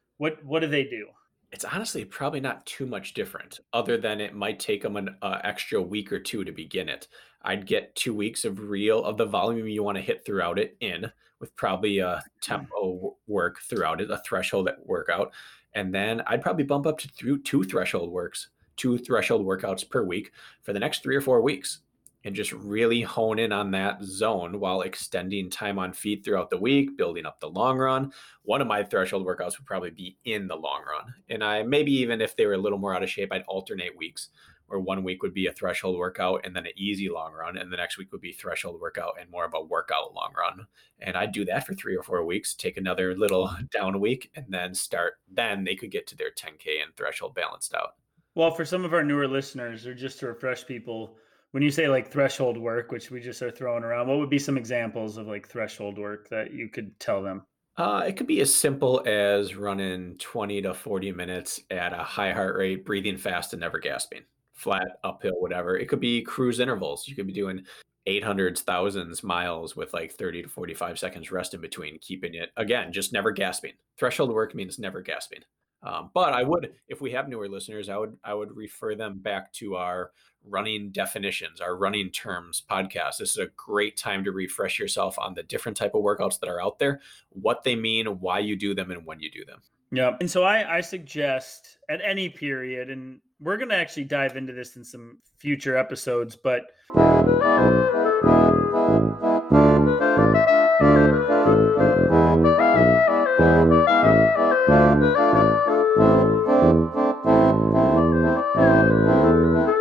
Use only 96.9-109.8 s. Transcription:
<<
  \new Staff \with { instrumentName = "Clarinet" } { \time 2/4 \key a \minor \tempo 4 = 93 r8 b'16 d''16 c''8 b'16 a'16 | gis'4 r4 | r8 b'16 c''16 d''16 e''16 e''8 | d''16 c''16 b'8 a'8 c''8 |
r8 d''16 f''16 e''8 d''16 c''16~ | c''16 r16 d''16 f''16 e''8 d''16 c''16~ | c''16 r16 b'16 d''16 d''8 a'8~ | a'4 r4 |
r4 \tuplet 3/2 { d''8 c''8 d''8 } | c''8 b'8 \tuplet 3/2 { a'8 b'8 a'8 } | }
  \new Staff \with { instrumentName = "Accordion" } { \time 2/4 \key a \minor <gis b e'>8 r16 <gis b e'>16 r8 <gis b e'>16 r16 | <gis b e'>8 r16 <gis b e'>16 r8 <gis b e'>16 r16 | <a d' f'>8 r16 <a d' f'>16 r8 <a d' f'>16 r16 | <a d' f'>8 r16 <a d' f'>16 r8 <a d' f'>16 r16 |
<gis b e'>8 r16 <gis b e'>16 r8 <gis b e'>16 r16 | <gis b e'>8 r16 <gis b e'>16 r8 <gis b e'>16 r16 | <a d' f'>8 r16 <a d' f'>16 r8 <a d' f'>16 r16 | <a c' e'>8 r16 <a c' d'>16 r8 <a c' d'>16 r16 |
<a c' e'>8 r16 <a c' e'>16 r8 <a c' e'>16 r16 | <a c' e'>8 r16 <a c' e'>16 r8 <a c' e'>16 r16 | }
  \new Staff \with { instrumentName = "Tuba" } { \clef bass \time 2/4 \key a \minor e,,4 b,,8 r8 | e,,4 a,,8 r8 | d,4 a,,8 r8 | d,4 a,,8 gis,,16 f,,16 |
e,4 b,,8 r8 | e,4 a,,8 r8 | d,4 a,,8 r8 | a,,4 e,8 r8 |
a,,4 e,4 | a,,4 e,4 | }
>>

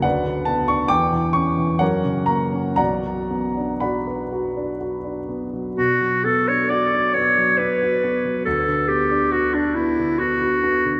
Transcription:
<<
  \new Staff \with { instrumentName = "Clarinet" } { \time 3/4 \key b \minor \tempo 4 = 67 r2. | r2. | fis'8 a'16 cis''16 d''8 cis''8 b'4 | a'8 g'8 fis'16 d'16 e'8 fis'4 | }
  \new Staff \with { instrumentName = "Grand piano" } { \time 3/4 \key b \minor <b' d'' fis''>8 a''16 cis'''16 <g'' d'''>8 cis'''8 <ais' cis'' fis''>8 ais''8 | <d'' fis'' ais''>4 <d'' fis'' b''>4 r4 | r2. | r2. | }
  \new Staff \with { instrumentName = "Grand piano" } { \time 3/4 \key b \minor d,16 d16 b16 d'16 e,16 e16 cis'16 e16 fis,16 cis16 ais16 cis'16 | <b,, b,>16 fis16 b16 d'16 fis'16 b'16 fis'16 d'16 fis'16 d'16 b16 fis16 | b,16 fis16 b16 d'16 fis'16 d'16 b16 fis16 b16 fis'16 b16 fis16 | d,16 d16 b16 d'16 fis'16 d'16 b16 d16 b16 fis'16 b16 d16 | }
>>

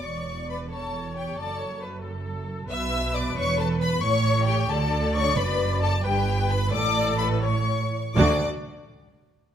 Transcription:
<<
  \new Staff \with { instrumentName = "Violin section" } { \time 6/8 \key d \major \tempo 4. = 89 cis'''4 b''8 a''4 g''8 | a''4 r2 | e'''4 d'''8 cis'''8 a''8 b''8 | cis'''4 g''8 a''4 cis'''8 |
b''4 a''8 g''4 b''8 | d'''4 b''8 cis'''4. | d'''8 r2 r8 | }
  \new Staff \with { instrumentName = "Viola section" } { \time 6/8 \key d \major d''4. cis''4. | d''8 cis''8 b'8 a'4. | b'2. | cis''4. d''4.~ |
d''4. b'4. | a'4. cis''8. r8. | <d' fis'>8 r2 r8 | }
  \new Staff \with { instrumentName = "Violin section" } { \time 6/8 \key d \major cis''4 b'8 a'4 g'8 | a'4 r2 | e''4 d''8 cis''8 a'8 b'8 | cis''4 g'8 a'4 cis''8 |
b'4 a'8 g'4 b'8 | d''4 b'8 cis''4. | d''8 r2 r8 | }
  \new Staff \with { instrumentName = "Cello section" } { \clef bass \time 6/8 \key d \major e,2. | fis,2. | b,4. e,4. | a,4. d4. |
fis,4. g,4. | a,2~ a,8 r8 | d,8 r2 r8 | }
  \new Staff \with { instrumentName = "Double bass section" } { \clef bass \time 6/8 \key d \major e,,2. | fis,,2. | b,,4. e,,4. | a,,4. d,4. |
fis,,4. g,,4. | a,,2~ a,,8 r8 | d,8 r2 r8 | }
>>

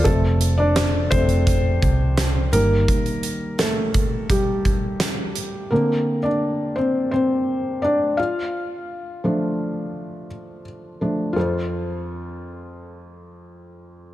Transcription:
<<
  \new Staff \with { instrumentName = "Felt piano" } { \time 4/4 \key f \mixolydian \tempo 4 = 85 a'8. <d' d''>8. <c' c''>2 bes'8~ | bes'4 <a a'>4 <g g'>4. r8 | bes'8. <d' d''>8. <c' c''>8 <c' c''>4 <d' d''>8 <f' f''>8~ | <f' f''>2. r4 |
<f' a' c''>1 | }
  \new Staff \with { instrumentName = "Felt piano" } { \clef bass \time 4/4 \key f \mixolydian <c f a>4. <c f a>8 r4. <ees g bes>8~ | <ees g bes>4 r2. | <d bes c'>8 r2. r8 | r4 <f a d'>4. r4 <f a d'>8 |
f,1 | }
  \new Staff \with { instrumentName = "Fingered electric bass" } { \clef bass \time 4/4 \key f \mixolydian f,,4. f,,4 c,4 g,,8 | r1 | r1 | r1 |
r1 | }
  \new DrumStaff \with { instrumentName = "Drums" } \drummode { \time 4/4 <hh bd>8 hh8 <hh sn>8 <hh bd>16 hh16 <hh bd>8 <hh bd>8 <hh sn>8 hh8 | <hh bd>16 hh16 hh8 <hh sn>8 <hh bd>8 <hh bd>8 <hh bd>8 <hh sn>8 hh8 | r4 r4 r4 r4 | r4 r4 r4 r4 |
r4 r4 r4 r4 | }
>>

